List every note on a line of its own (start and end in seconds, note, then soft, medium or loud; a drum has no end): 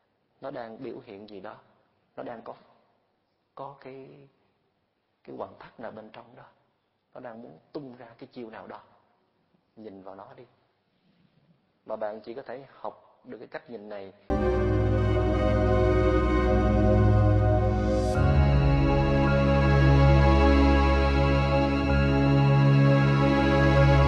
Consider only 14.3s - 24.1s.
14.40 17.91 G#1 soft
14.40 18.11 B1 medium
14.40 17.91 G#2 soft
14.40 17.91 D#4 soft
14.40 17.91 F#4 soft
14.40 18.11 C5 soft
14.40 17.92 C5 soft
14.40 18.15 D#5 soft
14.40 18.15 F#5 soft
14.40 reverse cymbal soft
18.14 21.86 C#2 medium
18.14 21.86 C#2 soft
18.14 21.86 C#3 soft
18.14 18.38 C#3 soft
18.14 21.86 E4 soft
18.14 21.86 G#4 soft
18.14 21.86 C#5 soft
18.14 21.86 G#5 soft
18.14 24.07 E6 soft
18.14 24.07 F6 soft
18.14 sub drop soft
18.52 18.75 C#3 soft
18.89 19.12 C#3 soft
18.89 22.80 G#4 soft
18.89 22.79 G#5 soft
19.27 19.50 C#3 soft
19.65 19.87 C#3 soft
20.02 20.25 C#3 soft
20.40 20.62 C#4 soft
20.77 21.00 C#3 soft
21.14 21.37 C#3 soft
21.52 21.74 C#4 soft
21.89 24.07 C#2 medium
21.89 24.07 C#2 soft
21.89 22.12 C#3 soft
21.89 24.07 C#3 soft
21.89 24.07 E4 soft
21.89 24.07 G#4 soft
21.89 24.07 C#5 soft
21.89 24.07 G#5 soft
22.26 22.49 C#3 soft
22.65 22.87 C#3 soft
23.01 23.24 C#3 soft
23.39 23.62 C#3 soft
23.77 24.00 C#3 soft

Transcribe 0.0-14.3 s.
Nó đang biểu hiện gì đó. Nó đang có có cái cái hoàn thắt nào bên trong đó. Nó đang muốn tung ra cái chiêu nào đó. Nhìn vào nó đi. Mà bạn chỉ có thể học được cái cách nhìn này